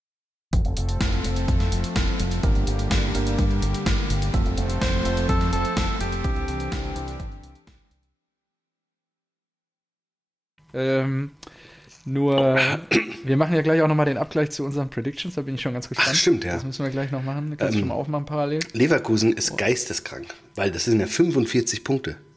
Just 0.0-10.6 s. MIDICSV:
0, 0, Header, 1, 6, 480
1, 0, Start_track
1, 0, Key_signature, -1, "major"
1, 0, Tempo, 476190
1, 534, Time_signature, 4, 2, 24, 8
1, 10664, End_track
2, 0, Start_track
2, 0, Title_t, "Alto saxophone"
2, 0, Program_c, 0, 65
2, 4854, Note_on_c, 0, 72, 109
2, 5300, Note_off_c, 0, 72, 0
2, 5332, Note_on_c, 0, 69, 100
2, 5556, Note_off_c, 0, 69, 0
2, 5572, Note_on_c, 0, 69, 104
2, 6019, Note_off_c, 0, 69, 0
2, 6056, Note_on_c, 0, 67, 97
2, 7455, Note_off_c, 0, 67, 0
2, 10664, End_track
3, 0, Start_track
3, 0, Title_t, "Tine electric piano"
3, 0, Program_c, 1, 4
3, 2454, Note_on_c, 1, 58, 86
3, 2454, Note_on_c, 1, 62, 83
3, 2454, Note_on_c, 1, 67, 80
3, 2454, Note_on_c, 1, 70, 98
3, 3145, Note_off_c, 1, 58, 0
3, 3145, Note_off_c, 1, 62, 0
3, 3145, Note_off_c, 1, 67, 0
3, 3146, Note_off_c, 1, 70, 0
3, 3174, Note_on_c, 1, 58, 88
3, 3174, Note_on_c, 1, 62, 80
3, 3175, Note_on_c, 1, 67, 79
3, 3175, Note_on_c, 1, 70, 97
3, 3462, Note_off_c, 1, 58, 0
3, 3462, Note_off_c, 1, 62, 0
3, 3462, Note_off_c, 1, 67, 0
3, 3462, Note_off_c, 1, 70, 0
3, 4373, Note_on_c, 1, 57, 89
3, 4373, Note_on_c, 1, 60, 82
3, 4373, Note_on_c, 1, 65, 82
3, 4374, Note_on_c, 1, 69, 100
3, 5065, Note_off_c, 1, 57, 0
3, 5065, Note_off_c, 1, 60, 0
3, 5065, Note_off_c, 1, 65, 0
3, 5065, Note_off_c, 1, 69, 0
3, 5093, Note_on_c, 1, 57, 88
3, 5093, Note_on_c, 1, 65, 82
3, 5094, Note_on_c, 1, 60, 81
3, 5094, Note_on_c, 1, 69, 97
3, 5381, Note_off_c, 1, 57, 0
3, 5382, Note_off_c, 1, 60, 0
3, 5382, Note_off_c, 1, 65, 0
3, 5382, Note_off_c, 1, 69, 0
3, 6294, Note_on_c, 1, 60, 90
3, 6294, Note_on_c, 1, 62, 83
3, 6294, Note_on_c, 1, 64, 81
3, 6294, Note_on_c, 1, 67, 103
3, 6985, Note_off_c, 1, 60, 0
3, 6985, Note_off_c, 1, 62, 0
3, 6985, Note_off_c, 1, 64, 0
3, 6985, Note_off_c, 1, 67, 0
3, 7014, Note_on_c, 1, 60, 91
3, 7014, Note_on_c, 1, 62, 81
3, 7014, Note_on_c, 1, 64, 82
3, 7014, Note_on_c, 1, 67, 100
3, 7302, Note_off_c, 1, 60, 0
3, 7302, Note_off_c, 1, 62, 0
3, 7302, Note_off_c, 1, 64, 0
3, 7302, Note_off_c, 1, 67, 0
3, 10664, End_track
4, 0, Start_track
4, 0, Title_t, "Analog synth pad"
4, 0, Program_c, 2, 89
4, 535, Note_on_c, 2, 53, 75
4, 535, Note_on_c, 2, 60, 72
4, 535, Note_on_c, 2, 69, 84
4, 536, Note_on_c, 2, 57, 70
4, 2435, Note_off_c, 2, 53, 0
4, 2435, Note_off_c, 2, 60, 0
4, 2435, Note_off_c, 2, 69, 0
4, 2436, Note_off_c, 2, 57, 0
4, 2453, Note_on_c, 2, 50, 78
4, 2454, Note_on_c, 2, 58, 72
4, 2454, Note_on_c, 2, 67, 85
4, 2455, Note_on_c, 2, 55, 73
4, 4354, Note_off_c, 2, 50, 0
4, 4355, Note_off_c, 2, 55, 0
4, 4355, Note_off_c, 2, 58, 0
4, 4355, Note_off_c, 2, 67, 0
4, 4374, Note_on_c, 2, 69, 87
4, 4375, Note_on_c, 2, 53, 79
4, 4375, Note_on_c, 2, 57, 71
4, 4375, Note_on_c, 2, 60, 71
4, 6275, Note_off_c, 2, 57, 0
4, 6275, Note_off_c, 2, 60, 0
4, 6275, Note_off_c, 2, 69, 0
4, 6276, Note_off_c, 2, 53, 0
4, 6293, Note_on_c, 2, 60, 72
4, 6294, Note_on_c, 2, 62, 73
4, 6294, Note_on_c, 2, 67, 87
4, 6295, Note_on_c, 2, 52, 80
4, 8194, Note_off_c, 2, 60, 0
4, 8195, Note_off_c, 2, 52, 0
4, 8195, Note_off_c, 2, 62, 0
4, 8195, Note_off_c, 2, 67, 0
4, 10664, End_track
5, 0, Start_track
5, 0, Title_t, "Fingered electric bass"
5, 0, Program_c, 3, 33
5, 533, Note_on_c, 3, 29, 95
5, 636, Note_off_c, 3, 29, 0
5, 657, Note_on_c, 3, 29, 79
5, 757, Note_off_c, 3, 29, 0
5, 777, Note_on_c, 3, 29, 90
5, 979, Note_off_c, 3, 29, 0
5, 1014, Note_on_c, 3, 29, 93
5, 1218, Note_off_c, 3, 29, 0
5, 1256, Note_on_c, 3, 29, 87
5, 1459, Note_off_c, 3, 29, 0
5, 1494, Note_on_c, 3, 41, 86
5, 1698, Note_off_c, 3, 41, 0
5, 1735, Note_on_c, 3, 29, 86
5, 1836, Note_off_c, 3, 29, 0
5, 1974, Note_on_c, 3, 29, 87
5, 2076, Note_off_c, 3, 29, 0
5, 2214, Note_on_c, 3, 29, 96
5, 2418, Note_off_c, 3, 29, 0
5, 2454, Note_on_c, 3, 31, 96
5, 2556, Note_off_c, 3, 31, 0
5, 2575, Note_on_c, 3, 31, 83
5, 2676, Note_off_c, 3, 31, 0
5, 2696, Note_on_c, 3, 31, 89
5, 2899, Note_off_c, 3, 31, 0
5, 2933, Note_on_c, 3, 31, 92
5, 3138, Note_off_c, 3, 31, 0
5, 3175, Note_on_c, 3, 31, 87
5, 3379, Note_off_c, 3, 31, 0
5, 3413, Note_on_c, 3, 43, 90
5, 3618, Note_off_c, 3, 43, 0
5, 3654, Note_on_c, 3, 31, 88
5, 3756, Note_off_c, 3, 31, 0
5, 3892, Note_on_c, 3, 31, 88
5, 3995, Note_off_c, 3, 31, 0
5, 4133, Note_on_c, 3, 31, 97
5, 4338, Note_off_c, 3, 31, 0
5, 4372, Note_on_c, 3, 29, 96
5, 4475, Note_off_c, 3, 29, 0
5, 4493, Note_on_c, 3, 29, 81
5, 4596, Note_off_c, 3, 29, 0
5, 4612, Note_on_c, 3, 29, 91
5, 4817, Note_off_c, 3, 29, 0
5, 4852, Note_on_c, 3, 29, 91
5, 5057, Note_off_c, 3, 29, 0
5, 5092, Note_on_c, 3, 29, 88
5, 5297, Note_off_c, 3, 29, 0
5, 5333, Note_on_c, 3, 41, 92
5, 5537, Note_off_c, 3, 41, 0
5, 5573, Note_on_c, 3, 29, 87
5, 5676, Note_off_c, 3, 29, 0
5, 5813, Note_on_c, 3, 29, 85
5, 5916, Note_off_c, 3, 29, 0
5, 6054, Note_on_c, 3, 29, 99
5, 6258, Note_off_c, 3, 29, 0
5, 6295, Note_on_c, 3, 36, 96
5, 6396, Note_off_c, 3, 36, 0
5, 6414, Note_on_c, 3, 36, 85
5, 6516, Note_off_c, 3, 36, 0
5, 6533, Note_on_c, 3, 36, 91
5, 6737, Note_off_c, 3, 36, 0
5, 7012, Note_on_c, 3, 36, 90
5, 7217, Note_off_c, 3, 36, 0
5, 7254, Note_on_c, 3, 31, 92
5, 7458, Note_off_c, 3, 31, 0
5, 7492, Note_on_c, 3, 36, 88
5, 7595, Note_off_c, 3, 36, 0
5, 7734, Note_on_c, 3, 36, 88
5, 7836, Note_off_c, 3, 36, 0
5, 7972, Note_on_c, 3, 36, 102
5, 8177, Note_off_c, 3, 36, 0
5, 10664, End_track
6, 0, Start_track
6, 0, Title_t, "Drums"
6, 533, Note_on_c, 9, 42, 52
6, 534, Note_on_c, 9, 36, 117
6, 634, Note_off_c, 9, 42, 0
6, 635, Note_off_c, 9, 36, 0
6, 654, Note_on_c, 9, 42, 26
6, 754, Note_off_c, 9, 42, 0
6, 773, Note_on_c, 9, 42, 90
6, 874, Note_off_c, 9, 42, 0
6, 894, Note_on_c, 9, 42, 52
6, 994, Note_off_c, 9, 42, 0
6, 1014, Note_on_c, 9, 36, 113
6, 1014, Note_on_c, 9, 38, 108
6, 1014, Note_on_c, 9, 42, 52
6, 1115, Note_off_c, 9, 36, 0
6, 1115, Note_off_c, 9, 38, 0
6, 1115, Note_off_c, 9, 42, 0
6, 1135, Note_on_c, 9, 42, 25
6, 1236, Note_off_c, 9, 42, 0
6, 1254, Note_on_c, 9, 42, 90
6, 1355, Note_off_c, 9, 42, 0
6, 1374, Note_on_c, 9, 42, 51
6, 1475, Note_off_c, 9, 42, 0
6, 1494, Note_on_c, 9, 36, 114
6, 1495, Note_on_c, 9, 42, 51
6, 1595, Note_off_c, 9, 36, 0
6, 1596, Note_off_c, 9, 42, 0
6, 1615, Note_on_c, 9, 38, 35
6, 1615, Note_on_c, 9, 42, 26
6, 1715, Note_off_c, 9, 38, 0
6, 1715, Note_off_c, 9, 42, 0
6, 1735, Note_on_c, 9, 42, 91
6, 1835, Note_off_c, 9, 42, 0
6, 1854, Note_on_c, 9, 42, 52
6, 1955, Note_off_c, 9, 42, 0
6, 1974, Note_on_c, 9, 36, 112
6, 1974, Note_on_c, 9, 38, 111
6, 1974, Note_on_c, 9, 42, 51
6, 2074, Note_off_c, 9, 38, 0
6, 2074, Note_off_c, 9, 42, 0
6, 2075, Note_off_c, 9, 36, 0
6, 2094, Note_on_c, 9, 42, 25
6, 2195, Note_off_c, 9, 42, 0
6, 2213, Note_on_c, 9, 42, 91
6, 2314, Note_off_c, 9, 42, 0
6, 2332, Note_on_c, 9, 42, 52
6, 2433, Note_off_c, 9, 42, 0
6, 2453, Note_on_c, 9, 42, 52
6, 2454, Note_on_c, 9, 36, 124
6, 2554, Note_off_c, 9, 36, 0
6, 2554, Note_off_c, 9, 42, 0
6, 2574, Note_on_c, 9, 42, 25
6, 2674, Note_off_c, 9, 42, 0
6, 2693, Note_on_c, 9, 42, 91
6, 2794, Note_off_c, 9, 42, 0
6, 2813, Note_on_c, 9, 42, 50
6, 2914, Note_off_c, 9, 42, 0
6, 2932, Note_on_c, 9, 38, 116
6, 2932, Note_on_c, 9, 42, 51
6, 2934, Note_on_c, 9, 36, 119
6, 3033, Note_off_c, 9, 38, 0
6, 3033, Note_off_c, 9, 42, 0
6, 3034, Note_off_c, 9, 36, 0
6, 3053, Note_on_c, 9, 42, 25
6, 3154, Note_off_c, 9, 42, 0
6, 3173, Note_on_c, 9, 42, 91
6, 3273, Note_off_c, 9, 42, 0
6, 3293, Note_on_c, 9, 42, 50
6, 3394, Note_off_c, 9, 42, 0
6, 3413, Note_on_c, 9, 36, 117
6, 3413, Note_on_c, 9, 42, 51
6, 3514, Note_off_c, 9, 36, 0
6, 3514, Note_off_c, 9, 42, 0
6, 3534, Note_on_c, 9, 42, 26
6, 3635, Note_off_c, 9, 42, 0
6, 3653, Note_on_c, 9, 42, 89
6, 3754, Note_off_c, 9, 42, 0
6, 3774, Note_on_c, 9, 42, 51
6, 3875, Note_off_c, 9, 42, 0
6, 3893, Note_on_c, 9, 36, 118
6, 3894, Note_on_c, 9, 38, 116
6, 3894, Note_on_c, 9, 42, 49
6, 3994, Note_off_c, 9, 36, 0
6, 3995, Note_off_c, 9, 38, 0
6, 3995, Note_off_c, 9, 42, 0
6, 4014, Note_on_c, 9, 42, 24
6, 4115, Note_off_c, 9, 42, 0
6, 4135, Note_on_c, 9, 42, 87
6, 4235, Note_off_c, 9, 42, 0
6, 4255, Note_on_c, 9, 42, 53
6, 4355, Note_off_c, 9, 42, 0
6, 4373, Note_on_c, 9, 36, 125
6, 4373, Note_on_c, 9, 42, 50
6, 4473, Note_off_c, 9, 36, 0
6, 4474, Note_off_c, 9, 42, 0
6, 4493, Note_on_c, 9, 42, 24
6, 4593, Note_off_c, 9, 42, 0
6, 4612, Note_on_c, 9, 42, 86
6, 4713, Note_off_c, 9, 42, 0
6, 4733, Note_on_c, 9, 42, 50
6, 4834, Note_off_c, 9, 42, 0
6, 4853, Note_on_c, 9, 36, 115
6, 4854, Note_on_c, 9, 38, 122
6, 4854, Note_on_c, 9, 42, 49
6, 4954, Note_off_c, 9, 36, 0
6, 4955, Note_off_c, 9, 38, 0
6, 4955, Note_off_c, 9, 42, 0
6, 4974, Note_on_c, 9, 42, 24
6, 5074, Note_off_c, 9, 42, 0
6, 5093, Note_on_c, 9, 42, 84
6, 5194, Note_off_c, 9, 42, 0
6, 5213, Note_on_c, 9, 42, 48
6, 5314, Note_off_c, 9, 42, 0
6, 5333, Note_on_c, 9, 36, 123
6, 5333, Note_on_c, 9, 42, 50
6, 5434, Note_off_c, 9, 36, 0
6, 5434, Note_off_c, 9, 42, 0
6, 5452, Note_on_c, 9, 38, 37
6, 5452, Note_on_c, 9, 42, 25
6, 5553, Note_off_c, 9, 38, 0
6, 5553, Note_off_c, 9, 42, 0
6, 5572, Note_on_c, 9, 42, 85
6, 5673, Note_off_c, 9, 42, 0
6, 5693, Note_on_c, 9, 42, 49
6, 5794, Note_off_c, 9, 42, 0
6, 5814, Note_on_c, 9, 36, 121
6, 5814, Note_on_c, 9, 38, 121
6, 5814, Note_on_c, 9, 42, 48
6, 5915, Note_off_c, 9, 36, 0
6, 5915, Note_off_c, 9, 38, 0
6, 5915, Note_off_c, 9, 42, 0
6, 5934, Note_on_c, 9, 42, 24
6, 6035, Note_off_c, 9, 42, 0
6, 6053, Note_on_c, 9, 42, 84
6, 6154, Note_off_c, 9, 42, 0
6, 6173, Note_on_c, 9, 42, 52
6, 6273, Note_off_c, 9, 42, 0
6, 6293, Note_on_c, 9, 42, 49
6, 6294, Note_on_c, 9, 36, 124
6, 6394, Note_off_c, 9, 42, 0
6, 6395, Note_off_c, 9, 36, 0
6, 6413, Note_on_c, 9, 42, 24
6, 6514, Note_off_c, 9, 42, 0
6, 6533, Note_on_c, 9, 42, 86
6, 6634, Note_off_c, 9, 42, 0
6, 6653, Note_on_c, 9, 42, 48
6, 6753, Note_off_c, 9, 42, 0
6, 6774, Note_on_c, 9, 38, 116
6, 6774, Note_on_c, 9, 42, 48
6, 6775, Note_on_c, 9, 36, 117
6, 6875, Note_off_c, 9, 36, 0
6, 6875, Note_off_c, 9, 38, 0
6, 6875, Note_off_c, 9, 42, 0
6, 6894, Note_on_c, 9, 42, 25
6, 6995, Note_off_c, 9, 42, 0
6, 7015, Note_on_c, 9, 42, 83
6, 7116, Note_off_c, 9, 42, 0
6, 7135, Note_on_c, 9, 42, 47
6, 7235, Note_off_c, 9, 42, 0
6, 7254, Note_on_c, 9, 36, 121
6, 7255, Note_on_c, 9, 42, 50
6, 7355, Note_off_c, 9, 36, 0
6, 7356, Note_off_c, 9, 42, 0
6, 7376, Note_on_c, 9, 42, 24
6, 7476, Note_off_c, 9, 42, 0
6, 7494, Note_on_c, 9, 42, 87
6, 7595, Note_off_c, 9, 42, 0
6, 7614, Note_on_c, 9, 42, 49
6, 7715, Note_off_c, 9, 42, 0
6, 7734, Note_on_c, 9, 36, 117
6, 7734, Note_on_c, 9, 38, 115
6, 7734, Note_on_c, 9, 42, 48
6, 7835, Note_off_c, 9, 36, 0
6, 7835, Note_off_c, 9, 38, 0
6, 7835, Note_off_c, 9, 42, 0
6, 7854, Note_on_c, 9, 42, 24
6, 7955, Note_off_c, 9, 42, 0
6, 7975, Note_on_c, 9, 42, 83
6, 8076, Note_off_c, 9, 42, 0
6, 8095, Note_on_c, 9, 42, 49
6, 8195, Note_off_c, 9, 42, 0
6, 10664, End_track
0, 0, End_of_file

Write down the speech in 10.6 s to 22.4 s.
Ähm, nur, wir machen ja gleich auch nochmal den Abgleich zu unseren Predictions, da bin ich schon ganz gespannt. stimmt, ja. Ähm, Das müssen wir gleich noch machen. Kannst du schon mal aufmachen parallel? Leverkusen ist geisteskrank, weil das sind ja 45 Punkte.